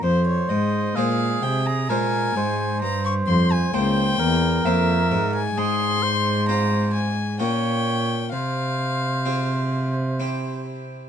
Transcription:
<<
  \new Staff \with { instrumentName = "Violin" } { \time 3/4 \key f \minor \tempo 4 = 65 c''16 des''16 ees''8 f''8 g''16 bes''16 aes''4 | bes''16 des'''16 c'''16 aes''16 g''4 e''8. aes''16 | c'''4 bes''8 aes''8 g''4 | f''2 r4 | }
  \new Staff \with { instrumentName = "Oboe" } { \time 3/4 \key f \minor c''4 aes'4 bes'8 c''8~ | c''4 c''8 bes'4. | aes'8 c''4 r8 des''4 | c''2~ c''8 r8 | }
  \new Staff \with { instrumentName = "Harpsichord" } { \time 3/4 \key f \minor r4 <aes f' c''>4 <aes f' c''>4 | r4 <bes e' c''>4 <bes e' c''>4 | aes4 <c' f' c''>4 <des' f' bes'>4 | r4 <c' f' aes'>4 <c' e' g'>4 | }
  \new Staff \with { instrumentName = "Harpsichord" } { \clef bass \time 3/4 \key f \minor f,8 aes,8 bes,8 c8 bes,8 aes,8 | g,8 f,8 des,8 e,8 f,8 aes,8 | aes,2 bes,4 | c2. | }
  \new Staff \with { instrumentName = "Cello" } { \clef bass \time 3/4 \key f \minor f,8 aes,8 bes,8 c8 bes,8 aes,8 | g,8 f,8 des,8 e,8 f,8 aes,8 | aes,2 bes,4 | c2. | }
>>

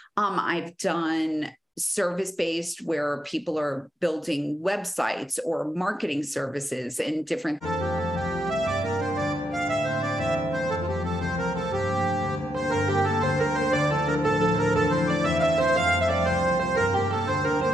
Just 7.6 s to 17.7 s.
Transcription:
<<
  \new Staff \with { instrumentName = "Accordion" } { \time 6/8 \key g \dorian \tempo 4. = 118 a'8 g'8 a'8 g'4 e''8 | d''8 bes'8 c''8 d''8 r8 f''8 | e''8 c''8 d''8 e''8 r8 c''8 | a'16. f'32 g'8 a'8 c''8 bes'8 a'8 |
g'2 r8 c''8 | bes'8 g'8 a'8 c''8 bes'8 c''8 | d''8 a'8 bes'8 a'4 bes'8 | a'8 c''8 d''8 e''16. f''32 e''8 c''8 |
f''8. e''16 d''8 c''4 c''8 | bes'8 g'8 a'8 c''8 bes'8 c''8 | }
  \new Staff \with { instrumentName = "Five-string banjo" } { \time 6/8 \key g \dorian r2. | r2. | r2. | r2. |
r2 r8 c''8 | bes'8 g'8 a'8 c''8 bes'8 c''8 | d''8 a'8 bes'8 a'8 a'16. c''32 bes'8 | a'4 d''8 e''8 e''8 c''8 |
f''8. e''16 d''8 c''4 c''8 | bes'8 g'8 a'8 c''8 bes'8 c''8 | }
  \new Staff \with { instrumentName = "Harp" } { \time 6/8 \key g \dorian f,8 <g a f'>8 <g a f'>8 c,8 <g a f'>8 <g a f'>8 | g,8 <g bes d'>8 <g bes d'>8 d,8 <g bes d'>8 <g bes d'>8 | a,8 <g a c'>8 <g a c'>8 e,8 <g a c'>8 <g a c'>8 | f,8 <f a c'>8 <f a c'>8 c,8 <f a c'>8 <f a c'>8 |
g,8 <g a bes>8 <g a bes>8 d,8 <g a bes>8 <g a bes>8 | g,8 <g a bes>8 <g a bes>8 d,8 <g a bes>8 <g a bes>8 | d,8 <f d' e'>8 <f d' e'>8 a,8 <f d' e'>8 <f d' e'>8 | e,8 <a c' e'>8 <a c' e'>8 e,8 <a c' e'>8 <a c' e'>8 |
f,8 <g a f'>8 <g a f'>8 c,8 <g a f'>8 <g a f'>8 | g,8 <g bes d'>8 <g bes d'>8 d,8 <g bes d'>8 <g bes d'>8 | }
>>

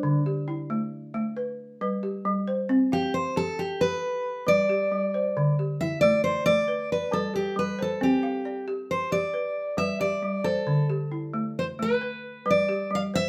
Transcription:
<<
  \new Staff \with { instrumentName = "Steel-string acoustic guitar" } { \time 12/8 \key g \mixolydian \tempo 4. = 90 d'8 r1 r4. | r8 g'8 c''8 a'8 g'8 b'4. d''2~ | d''8 r8 e''8 d''8 c''8 d''4 b'8 a'8 g'8 b'8 a'8 | g'4. r8 c''8 d''4. e''8 d''4 a'8~ |
a'8 r4. c''8 b'4. d''4 f''8 e''8 | }
  \new Staff \with { instrumentName = "Balafon" } { \time 12/8 \key g \mixolydian c''8 g'8 e'4. r8 b'4 b'8 g'4 c''8~ | c''8 f''4. r2 b'8 g'4 c''8~ | c''8 g'8 e'4. r8 b'4 b'8 g'4 c''8~ | c''8 f''8 d''4. r8 b'4 b'8 g'4 c''8~ |
c''8 g'8 e'4. r8 b'4 b'8 g'4 c''8 | }
  \new Staff \with { instrumentName = "Balafon" } { \clef bass \time 12/8 \key g \mixolydian d4 r8 a4 a8 r4 g4 g4 | c'4 r8 g'4 g'8 r4 g4 g4 | d4 r8 a4 a8 r4 g4 g4 | c'4 r8 g'4 g'8 r4 g4 g4 |
d4 r8 a4 a8 r4 g4 g4 | }
>>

